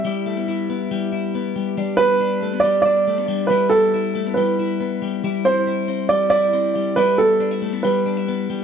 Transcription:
X:1
M:4/4
L:1/16
Q:1/4=138
K:Em
V:1 name="Upright piano"
e12 z4 | z2 B6 d2 d6 | B2 A6 B6 z2 | z2 c6 d2 d6 |
B2 A6 B6 z2 |]
V:2 name="Clean electric guitar"
[G,E]2 A, B, E2 B,2 G,2 E2 B,2 G,2 | [G,D]2 B,2 D2 A, B, G,2 D2 A, B, G,2 | [G,E]2 B,2 E2 A, B, G,2 E2 B,2 G,2 | [G,E]2 C2 E2 C2 G,2 E2 C2 G,2 |
[G,E]2 B,2 D E A, B, G,2 D E B,2 G,2 |]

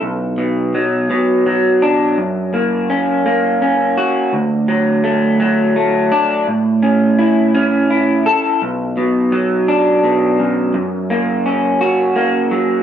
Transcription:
X:1
M:6/8
L:1/8
Q:3/8=56
K:Bm
V:1 name="Clean electric guitar"
B,,, B,, F, B,, F, D | F,, ^A, C A, C F | D,, F, A, F, A, D | A,, C E C E A |
B,,, B,, F, D B,, F,, | F,, ^A, C F A, F, |]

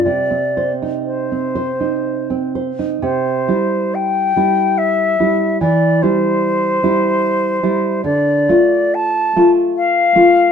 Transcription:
X:1
M:3/4
L:1/16
Q:1/4=72
K:Cm
V:1 name="Flute"
d2 z2 c6 z2 | [K:C] c4 g4 e4 | d2 c8- c2 | d4 a2 z2 f4 |]
V:2 name="Nylon-string guitar"
C, C c E2 C c E2 C c E | [K:C] C,2 [G,E]4 [G,E]4 [G,E]2 | E,2 [G,E]4 [G,E]4 [G,E]2 | D,2 [A,F]4 [A,F]4 [A,F]2 |]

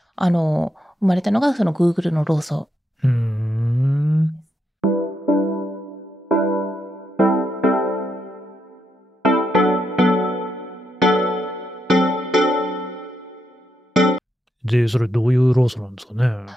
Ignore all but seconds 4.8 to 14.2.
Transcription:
X:1
M:4/4
L:1/16
Q:1/4=102
K:Em
V:1 name="Synth stab"
[G,DEB] z2 [G,DEB]3 z4 [G,DEB]3 z3 | [G,CEA] z2 [G,CEA]4 z6 z [G,CEA] z | [F,B,DA] z2 [F,B,DA]3 z4 [F,B,DA]3 z3 | [F,CDA] z2 [F,CDA]4 z6 z [F,CDA] z |]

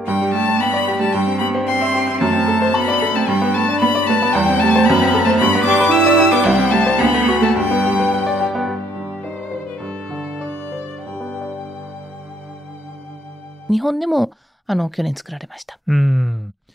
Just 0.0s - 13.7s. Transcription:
X:1
M:2/4
L:1/16
Q:1/4=111
K:G
V:1 name="Violin"
g2 a2 b3 a | g2 b2 c'4 | a4 b3 a | g2 a2 b2 a2 |
g2 a2 b3 a | b2 d'2 e'3 d' | g2 a2 b3 a | g6 z2 |
G4 c3 B | A4 d4 | g8- | g8 |]
V:2 name="Grand piano"
G,, G, G D g d G G, | G,, C G c g e G C | F,, C A c a d A C | G,, B, B D b d B B, |
E,, C G c F,, C A c | G,, B, G B g d G B, | C,, C G c D,, A, F A | G,, B, G B g d G B, |
G,,2 G,2 _E2 c2 | G,,2 D,2 D2 c2 | [G,,G,B,DGd]8- | [G,,G,B,DGd]8 |]
V:3 name="Cello"
G,2 A,2 B,3 A, | G,2 B,2 C4 | A,4 B,3 A, | G,2 A,2 B,2 A,2 |
G,2 A,2 B,3 A, | B,2 D2 E3 D | G,2 A,2 B,3 A, | G,6 z2 |
z2 _E,2 z2 E,2 | z2 D,2 z2 D,2 | D,8- | D,8 |]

